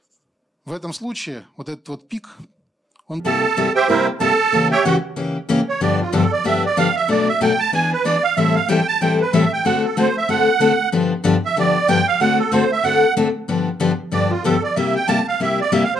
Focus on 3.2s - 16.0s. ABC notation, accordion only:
X:1
M:4/4
L:1/8
Q:"Swing" 1/4=188
K:Ddor
V:1 name="Accordion"
[Aa]3 [Gceg] [E_Bce] z [Aa]2- | [Aa] [G^ceg] [^F^f] z4 c | d F A d e d f e | d e g a ^g B d f |
e f g a g B e g | ^f A c e f4 | z3 e d2 g f | ^f A c e f2 z2 |
z4 d F A d | e g a f e d (3e f c |]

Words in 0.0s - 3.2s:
В этом случае вот этот вот пик, он